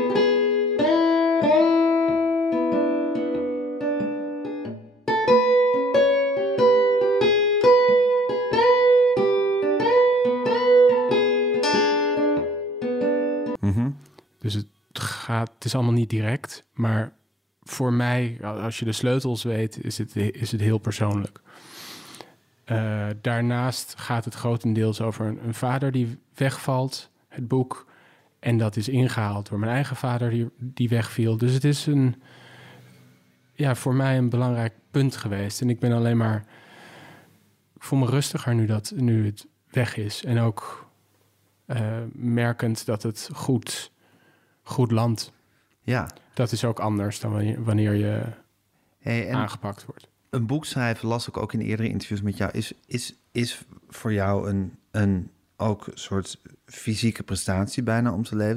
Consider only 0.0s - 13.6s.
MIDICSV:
0, 0, Header, 1, 2, 480
1, 0, Start_track
1, 0, Tempo, 643777
1, 1546, Time_signature, 4, 2, 24, 8
1, 10107, End_track
2, 0, Start_track
2, 0, Title_t, "Steel-string acoustic guitar"
2, 0, Program_c, 0, 25
2, 0, Note_on_c, 0, 40, 70
2, 0, Note_on_c, 0, 59, 47
2, 72, Note_on_c, 0, 67, 66
2, 83, Note_off_c, 0, 40, 0
2, 107, Note_off_c, 0, 67, 0
2, 111, Note_on_c, 0, 56, 58
2, 114, Note_on_c, 0, 68, 95
2, 558, Note_off_c, 0, 56, 0
2, 585, Note_on_c, 0, 40, 68
2, 586, Note_off_c, 0, 68, 0
2, 589, Note_on_c, 0, 64, 90
2, 1034, Note_off_c, 0, 40, 0
2, 1054, Note_on_c, 0, 56, 65
2, 1057, Note_off_c, 0, 64, 0
2, 1066, Note_on_c, 0, 64, 74
2, 1509, Note_off_c, 0, 56, 0
2, 1537, Note_off_c, 0, 59, 0
2, 1551, Note_on_c, 0, 40, 72
2, 1879, Note_on_c, 0, 59, 45
2, 1997, Note_off_c, 0, 40, 0
2, 2026, Note_on_c, 0, 56, 58
2, 2034, Note_on_c, 0, 62, 42
2, 2340, Note_off_c, 0, 59, 0
2, 2349, Note_on_c, 0, 59, 50
2, 2474, Note_off_c, 0, 56, 0
2, 2494, Note_on_c, 0, 40, 60
2, 2505, Note_off_c, 0, 64, 0
2, 2828, Note_off_c, 0, 62, 0
2, 2837, Note_on_c, 0, 62, 43
2, 2948, Note_off_c, 0, 40, 0
2, 2982, Note_on_c, 0, 56, 60
2, 3315, Note_on_c, 0, 68, 43
2, 3432, Note_off_c, 0, 56, 0
2, 3446, Note_off_c, 0, 59, 0
2, 3449, Note_off_c, 0, 68, 0
2, 3450, Note_off_c, 0, 62, 0
2, 3466, Note_on_c, 0, 45, 66
2, 3785, Note_on_c, 0, 69, 105
2, 3914, Note_off_c, 0, 45, 0
2, 3930, Note_off_c, 0, 69, 0
2, 3933, Note_on_c, 0, 71, 99
2, 3948, Note_on_c, 0, 57, 64
2, 4276, Note_on_c, 0, 61, 46
2, 4396, Note_off_c, 0, 57, 0
2, 4419, Note_off_c, 0, 71, 0
2, 4428, Note_on_c, 0, 40, 64
2, 4432, Note_on_c, 0, 73, 110
2, 4746, Note_on_c, 0, 67, 41
2, 4876, Note_off_c, 0, 40, 0
2, 4903, Note_on_c, 0, 57, 59
2, 4907, Note_off_c, 0, 73, 0
2, 4910, Note_on_c, 0, 71, 98
2, 5219, Note_off_c, 0, 67, 0
2, 5228, Note_on_c, 0, 67, 50
2, 5354, Note_off_c, 0, 57, 0
2, 5366, Note_off_c, 0, 67, 0
2, 5371, Note_off_c, 0, 61, 0
2, 5373, Note_off_c, 0, 71, 0
2, 5376, Note_on_c, 0, 68, 94
2, 5389, Note_on_c, 0, 40, 69
2, 5691, Note_off_c, 0, 68, 0
2, 5694, Note_on_c, 0, 71, 109
2, 5837, Note_off_c, 0, 40, 0
2, 5876, Note_on_c, 0, 56, 60
2, 6179, Note_off_c, 0, 71, 0
2, 6182, Note_on_c, 0, 68, 76
2, 6322, Note_off_c, 0, 56, 0
2, 6343, Note_off_c, 0, 68, 0
2, 6347, Note_on_c, 0, 40, 65
2, 6360, Note_on_c, 0, 71, 104
2, 6797, Note_off_c, 0, 40, 0
2, 6831, Note_off_c, 0, 71, 0
2, 6834, Note_on_c, 0, 67, 85
2, 6845, Note_on_c, 0, 56, 61
2, 7174, Note_on_c, 0, 62, 47
2, 7286, Note_off_c, 0, 56, 0
2, 7302, Note_off_c, 0, 67, 0
2, 7305, Note_on_c, 0, 71, 87
2, 7322, Note_on_c, 0, 40, 71
2, 7345, Note_off_c, 0, 62, 0
2, 7640, Note_on_c, 0, 59, 50
2, 7765, Note_off_c, 0, 40, 0
2, 7787, Note_off_c, 0, 71, 0
2, 7792, Note_on_c, 0, 56, 57
2, 7798, Note_on_c, 0, 71, 96
2, 8118, Note_off_c, 0, 59, 0
2, 8121, Note_on_c, 0, 59, 50
2, 8164, Note_off_c, 0, 71, 0
2, 8164, Note_on_c, 0, 69, 96
2, 8241, Note_off_c, 0, 56, 0
2, 8268, Note_on_c, 0, 40, 65
2, 8273, Note_off_c, 0, 69, 0
2, 8284, Note_on_c, 0, 68, 99
2, 8605, Note_off_c, 0, 59, 0
2, 8605, Note_on_c, 0, 59, 47
2, 8672, Note_off_c, 0, 59, 0
2, 8672, Note_on_c, 0, 62, 38
2, 8718, Note_off_c, 0, 40, 0
2, 8746, Note_off_c, 0, 68, 0
2, 8747, Note_on_c, 0, 56, 63
2, 8755, Note_on_c, 0, 68, 76
2, 9064, Note_off_c, 0, 62, 0
2, 9073, Note_on_c, 0, 62, 51
2, 9197, Note_off_c, 0, 56, 0
2, 9210, Note_off_c, 0, 62, 0
2, 9221, Note_on_c, 0, 40, 71
2, 9556, Note_on_c, 0, 59, 48
2, 9674, Note_off_c, 0, 40, 0
2, 9699, Note_on_c, 0, 56, 57
2, 9702, Note_on_c, 0, 62, 45
2, 10033, Note_off_c, 0, 59, 0
2, 10036, Note_on_c, 0, 59, 47
2, 10107, Note_off_c, 0, 56, 0
2, 10107, Note_off_c, 0, 59, 0
2, 10107, Note_off_c, 0, 62, 0
2, 10107, Note_off_c, 0, 68, 0
2, 10107, End_track
0, 0, End_of_file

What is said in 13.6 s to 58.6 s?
Mm -hmm. Dus het, gaat, het is allemaal niet direct. Maar voor mij, als je de sleutels weet, is het, is het heel persoonlijk. Uh, daarnaast gaat het grotendeels over een, een, vader die wegvalt, het boek. En dat is ingehaald door mijn eigen vader die, die wegviel. Dus het is een, ja, voor mij een belangrijk punt geweest. En ik ben alleen maar, ik voel me rustiger nu, dat, nu het weg is. En ook uh, merkend dat het goed, goed landt. Ja. Dat is ook anders dan wanneer, wanneer je hey, en... aangepakt wordt een boek schrijven, las ik ook in eerdere interviews met jou, is, is, is voor jou een, een ook een soort fysieke prestatie bijna om te leven.